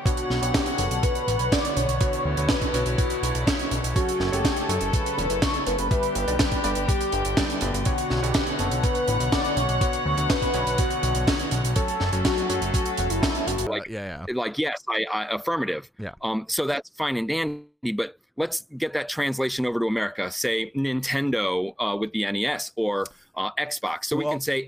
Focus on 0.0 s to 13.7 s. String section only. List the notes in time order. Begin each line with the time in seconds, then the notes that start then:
0.06 D3 B3 C#5 F#5
2.01 E4
3.95 C#3 A3 A4
5.91 D3 G3 B3 G4
7.86 C#5 F#5
11.76 F#3 A3 C#4 A4